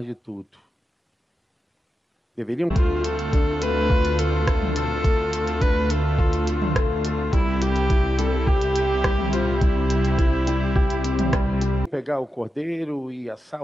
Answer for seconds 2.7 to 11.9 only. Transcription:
<<
  \new Staff \with { instrumentName = "Viola" } { \time 4/4 \key d \dorian \tempo 4 = 105 f'8 a'4 b'4 a'4 a'8~ | a'4 b'8 a'4. r4 | e'8 g'4 a'8 g'4. f'8 | e'2.~ e'8 r8 | }
  \new Staff \with { instrumentName = "String quartet" } { \time 4/4 \key d \dorian <d a c' f'>1~ | <d a c' f'>1 | <c c' e' g'>1~ | <c c' e' g'>1 | }
  \new Staff \with { instrumentName = "Felt piano" } { \time 4/4 \key d \dorian a8 r8 d'8 a8 f'8 r8 a8 a'8 | a8 r8 d'8 a8 f'8 r8 a8 a'8 | g8 r8 e'8 g8 g'8 r8 g8 c''8 | g8 r8 e'8 g8 g'8 c'8 g8 g8 | }
  \new Staff \with { instrumentName = "Detuned saw bass" } { \clef bass \time 4/4 \key d \dorian d,1~ | d,1 | c,1~ | c,1 | }
  \new DrumStaff \with { instrumentName = "Drums" } \drummode { \time 4/4 <hh bd>8 hh16 hh16 <hh bd>8 hh8 bd16 hh16 hh8 <hh bd ss>16 toml16 hh8 | <hh bd>8 hh16 hh16 <hh bd>8 hh8 bd16 hh16 hh16 toml16 <hh bd ss>8 hh8 | <hh bd>8 hh16 hh16 <hh bd>8 hh8 bd16 hh16 hh8 <hh bd ss>16 toml16 hh8 | <hh bd>8 hh16 hh16 <hh bd>8 hh8 bd16 hh16 hh16 <hh toml>16 <hh bd ss>8 hh8 | }
>>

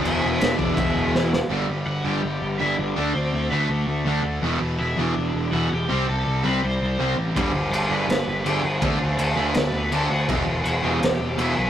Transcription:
<<
  \new Staff \with { instrumentName = "Overdriven electric guitar" } { \time 4/4 \key e \minor \tempo 4 = 164 <e' e''>4 <e' e''>8 <d' d''>8 <e' e''>4. r8 | r4 <fis' fis''>8 <g' g''>4. <e' e''>8 <d' d''>8~ | <d' d''>8 <c' c''>4 <b b'>8 <a a'>4. r8 | r4 <e' e''>8 <d' d''>4. <fis' fis''>8 <g' g''>8~ |
<g' g''>8 <a' a''>4 <b' b''>8 <c'' c'''>4. r8 | r4 <a' a''>8 <b' b''>4. <g' g''>8 <fis' fis''>8 | r4 <a' a''>8 <b' b''>4. <a' a''>8 <fis' fis''>8 | r4 <fis' fis''>8 <g' g''>4. <e' e''>8 <e' e''>8 | }
  \new Staff \with { instrumentName = "Distorted electric guitar" } { \clef bass \time 4/4 \key e \minor <e, b, e>2.~ <e, b, e>8 r8 | <g, d g>8 r4 <g, d g>8 r4 <g, d g>8 r8 | <d a d'>8 r4 <d a d'>8 r4 <d a d'>8 r8 | <e, b, e>8 r4 <e, b, e>8 r4 <e, b, e>8 r8 |
<c g c'>8 r4 <c g c'>8 r4 <c g c'>8 r8 | <g, d g>8 r4 <g, d g>8 r4 <g, d g>8 r8 | <d a d'>8 r4 <d a d'>8 r4 <d a d'>8 r8 | <e, b, e>8 r4 <e, b, e>8 r4 <e, b, e>8 r8 | }
  \new Staff \with { instrumentName = "Distorted electric guitar" } { \clef bass \time 4/4 \key e \minor <e, b, e>2.~ <e, b, e>8 r8 | <g, d g>8 r4 <g, d g>8 r4 <g, d g>8 r8 | <d a d'>8 r4 <d a d'>8 r4 <d a d'>8 r8 | <e, b, e>8 r4 <e, b, e>8 r4 <e, b, e>8 r8 |
<c g c'>8 r4 <c g c'>8 r4 <c g c'>8 r8 | <g, d g>8 r4 <g, d g>8 r4 <g, d g>8 r8 | <d a d'>8 r4 <d a d'>8 r4 <d a d'>8 r8 | <e, b, e>8 r4 <e, b, e>8 r4 <e, b, e>8 r8 | }
  \new Staff \with { instrumentName = "Distorted electric guitar" } { \clef bass \time 4/4 \key e \minor <e, b, e>4 <e, b, e>2~ <e, b, e>8 r8 | <g, d g>1 | <d a d'>1 | <e, b, e>1 |
<c g c'>1 | <g, d g>1 | <d a d'>1 | <e, b, e>1 | }
  \new Staff \with { instrumentName = "Picked electric bass" } { \clef bass \time 4/4 \key e \minor e,,8 e,,8 e,,8 e,,8 e,,8 e,,8 e,,4 | g,,8 g,,8 g,,8 g,,8 g,,8 g,,8 g,,8 g,,8 | d,8 d,8 d,8 d,8 d,8 d,8 d,8 d,8 | e,,8 e,,8 e,,8 e,,8 e,,8 e,,8 e,,8 e,,8 |
c,8 c,8 c,8 c,8 c,8 c,8 c,8 a,,8 | g,,8 g,,8 g,,8 g,,8 g,,8 g,,8 g,,8 g,,8 | d,8 d,8 d,8 d,8 d,8 d,8 d,8 d,8 | e,,8 e,,8 e,,8 e,,8 e,,8 e,,8 e,,8 b,,8 | }
  \new DrumStaff \with { instrumentName = "Drums" } \drummode { \time 4/4 cymc4 <cymc sn>8 bd8 <cymc bd>4 sn8 sn8 | r4 r4 r4 r4 | r4 r4 r4 r4 | r4 r4 r4 r4 |
r4 r4 r4 r4 | <cymc bd>4 cymc4 <cymc sn>4 cymc4 | <cymc bd>4 cymc4 <cymc sn>4 cymc4 | <cymc bd>4 cymc4 <cymc sn>4 cymc4 | }
>>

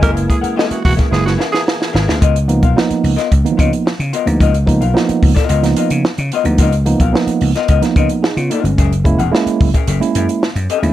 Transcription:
<<
  \new Staff \with { instrumentName = "Hollow-body jazz guitar" } { \time 4/4 \key ges \major \tempo 4 = 110 <des' aes' bes' fes''>16 r8 <des' aes' bes' ges''>16 <des' aes' bes' fes''>16 r8 <des' aes' bes' fes''>16 r8 <des' aes' bes' fes''>16 r8. <des' aes' bes' fes''>16 <des' aes' bes' fes''>16 | <ces' f' bes' ees''>16 r8 <ces' f' bes' f''>16 r8. <ces' f' bes' ees''>16 r8 <ces' f' bes' ees''>16 r8. <ces' f' bes' ees''>16 r16 | <ces' f' bes' ees''>16 r8 <ces' f' bes' f''>16 r8. <ces' f' bes' ees''>16 <ces' f' bes' ees''>16 r16 <ces' f' bes' ees''>16 r8. <ces' f' bes' ees''>16 r16 | <ces' f' bes' ees''>16 r8 <ces' f' bes' f''>16 r8. <ces' f' bes' ees''>16 <ces' f' bes' ees''>16 r16 <ces' f' bes' ees''>16 r8. <ces' f' bes' ees''>16 r16 |
<des' aes' bes' fes''>16 r8 <des' aes' bes' ges''>16 r8. <des' aes' bes' fes''>16 <des' aes' bes' fes''>16 r16 <des' aes' bes' fes''>16 r8. <des' aes' bes' fes''>16 r16 | }
  \new Staff \with { instrumentName = "Tenor saxophone" } { \time 4/4 \key ges \major bes'16 r16 aes'16 r8 ges'16 ges'16 r16 aes'16 ges'16 r16 aes'16 r4 | r1 | r1 | r1 |
r1 | }
  \new Staff \with { instrumentName = "Tine electric piano" } { \time 4/4 \key ges \major << { aes''16 r2. r8. | r8 <f bes ces' ees'>16 r16 <f bes ces' ees'>8. r8 <ees f bes ces' ees'>8. r8. <f bes ces' ees'>16~ | <f bes ces' ees'>16 r16 <f bes ces' ees'>16 r16 <f bes ces' ees'>8. r8 <f bes ces' ees'>8. r8. <f bes ces' ees'>16~ | <f bes ces' ees'>16 r16 <f bes ces' ees'>16 r16 <f bes ces' ees'>8. r8 <f bes ces' ees'>8. <ees' aes'>16 <ces' f'>16 <bes ees'>16 <aes des'>16~ |
<aes des'>16 r16 <aes bes des' fes'>16 r16 <aes bes des' fes'>8. r8 <aes bes des' fes'>8. r8. <aes bes des' fes'>16 | } \\ { <aes bes fes'>2 <aes bes fes'>8 r4. | r1 | r1 | r1 |
r1 | } >> }
  \new Staff \with { instrumentName = "Tonewheel organ" } { \time 4/4 \key ges \major <fes bes aes'>1 | r1 | r1 | r1 |
r1 | }
  \new Staff \with { instrumentName = "Slap bass" } { \clef bass \time 4/4 \key ges \major ges,,8 r4 fes,,16 r16 ges,,8 r4 aes,,16 d,16 | des,8. ces,16 r8 des,16 r16 des,16 r16 des16 r8 des16 r16 d,16 | des,8. ces,16 r8 des,16 r16 des,8 r16 des16 r16 des16 r16 d,16 | des,8. ces,16 r8 des,16 r16 des,16 r16 des16 r8 des16 r16 g,,16 |
ges,,8. fes,,16 r8 ges,,16 r16 ges,,16 r16 ges,16 r8 ges,16 r16 d,16 | }
  \new DrumStaff \with { instrumentName = "Drums" } \drummode { \time 4/4 <hh bd>16 hh16 <hh bd>16 hh16 sn16 hh16 <hho bd>16 <hh bd sn>16 sn16 sn16 sn16 sn16 sn16 sn16 sn16 sn16 | <hh bd>16 hh16 hh16 <hh bd>16 sn16 hh16 hho16 <hh sn>16 <hh bd>16 hh16 <hh bd>16 hh16 sn16 hh16 hh16 hh16 | <hh bd>16 hh16 <hh bd>16 hh16 sn16 hh16 <hho bd>16 <hh bd sn>16 hh16 <hh sn>16 hh16 hh16 sn16 hh16 hh16 hh16 | <hh bd>16 hh16 hh16 <hh bd>16 sn16 hh16 hho16 <hh sn>16 <hh bd>16 <hh sn>16 <hh bd>16 hh16 sn16 hh16 hh16 hh16 |
<hh bd>16 hh16 <hh bd>16 hh16 sn16 hh16 <hho bd>16 <hh bd>16 hh16 hh16 hh16 hh16 sn16 hh16 hh16 hh16 | }
>>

